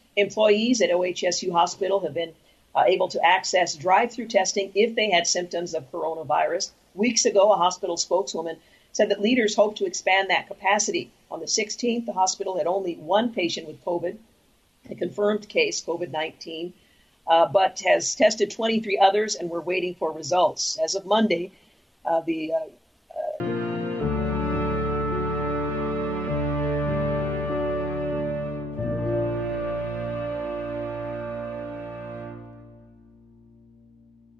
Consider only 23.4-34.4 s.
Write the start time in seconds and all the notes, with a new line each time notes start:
Already playing: A#2 C3 F3 D4 F4
23.45 A#3 A#4
23.75 F3
23.99 D2 D3 F#3 D4 A4
24.30 A3
24.54 A2 D4
24.84 F#4
25.09 F#3 D4 F#4 A4
25.41 F#4
25.69 A3 D4
25.99 A3
26.28 D2 D3 A3 D5
26.59 D4
26.87 A2 G3 A3
27.18 F#4
27.48 F#3 D4 F#4 A4
27.81 F#4
28.12 A3 D4
28.45 A3
28.76 A#1 A#2 F3 D4 D5
28.83 A#2 A#3
28.90 A#3 D4
28.97 D4 F4
29.05 F4 D5
29.13 D5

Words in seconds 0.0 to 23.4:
Employees at OHSU Hospital have been uh, able to access drive through testing if they had symptoms of coronavirus. Weeks ago, a hospital spokeswoman said that leaders hope to expand that capacity. On the 16th, the hospital had only one patient with COVID, a confirmed case, COVID 19, uh, but has tested 23 others and we're waiting for results. As of Monday, uh, the uh, uh,